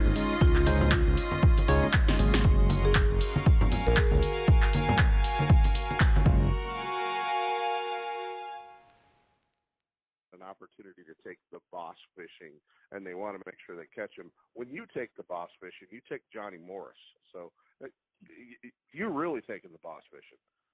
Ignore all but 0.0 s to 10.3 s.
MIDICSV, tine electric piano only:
0, 0, Header, 1, 2, 480
1, 0, Start_track
1, 0, Tempo, 508475
1, 389, Time_signature, 4, 2, 24, 8
1, 9743, End_track
2, 0, Start_track
2, 0, Title_t, "Tine electric piano"
2, 0, Program_c, 0, 4
2, 145, Note_on_c, 0, 56, 73
2, 146, Note_on_c, 0, 61, 65
2, 147, Note_on_c, 0, 63, 69
2, 148, Note_on_c, 0, 65, 66
2, 150, Note_on_c, 0, 75, 83
2, 313, Note_off_c, 0, 56, 0
2, 314, Note_off_c, 0, 61, 0
2, 315, Note_off_c, 0, 63, 0
2, 315, Note_off_c, 0, 65, 0
2, 316, Note_off_c, 0, 75, 0
2, 625, Note_on_c, 0, 56, 105
2, 626, Note_on_c, 0, 61, 95
2, 628, Note_on_c, 0, 63, 94
2, 629, Note_on_c, 0, 65, 91
2, 631, Note_on_c, 0, 72, 109
2, 873, Note_off_c, 0, 56, 0
2, 873, Note_off_c, 0, 61, 0
2, 874, Note_off_c, 0, 63, 0
2, 875, Note_off_c, 0, 65, 0
2, 876, Note_off_c, 0, 72, 0
2, 1586, Note_on_c, 0, 56, 100
2, 1587, Note_on_c, 0, 61, 99
2, 1588, Note_on_c, 0, 63, 94
2, 1590, Note_on_c, 0, 65, 93
2, 1591, Note_on_c, 0, 73, 117
2, 1754, Note_off_c, 0, 56, 0
2, 1755, Note_off_c, 0, 61, 0
2, 1755, Note_off_c, 0, 63, 0
2, 1756, Note_off_c, 0, 65, 0
2, 1756, Note_off_c, 0, 73, 0
2, 1964, Note_on_c, 0, 56, 71
2, 1965, Note_on_c, 0, 61, 67
2, 1967, Note_on_c, 0, 63, 68
2, 1967, Note_on_c, 0, 65, 67
2, 1969, Note_on_c, 0, 75, 81
2, 2052, Note_off_c, 0, 56, 0
2, 2052, Note_off_c, 0, 61, 0
2, 2053, Note_off_c, 0, 63, 0
2, 2053, Note_off_c, 0, 65, 0
2, 2054, Note_off_c, 0, 75, 0
2, 2066, Note_on_c, 0, 49, 87
2, 2067, Note_on_c, 0, 54, 76
2, 2068, Note_on_c, 0, 56, 80
2, 2069, Note_on_c, 0, 58, 78
2, 2070, Note_on_c, 0, 68, 91
2, 2523, Note_off_c, 0, 49, 0
2, 2523, Note_off_c, 0, 54, 0
2, 2524, Note_off_c, 0, 56, 0
2, 2525, Note_off_c, 0, 58, 0
2, 2525, Note_off_c, 0, 68, 0
2, 5900, Note_on_c, 0, 49, 83
2, 5903, Note_on_c, 0, 54, 75
2, 5908, Note_on_c, 0, 56, 77
2, 5912, Note_on_c, 0, 58, 76
2, 5915, Note_on_c, 0, 65, 89
2, 6089, Note_off_c, 0, 49, 0
2, 6091, Note_off_c, 0, 54, 0
2, 6094, Note_off_c, 0, 56, 0
2, 6096, Note_off_c, 0, 58, 0
2, 6098, Note_off_c, 0, 65, 0
2, 9743, End_track
0, 0, End_of_file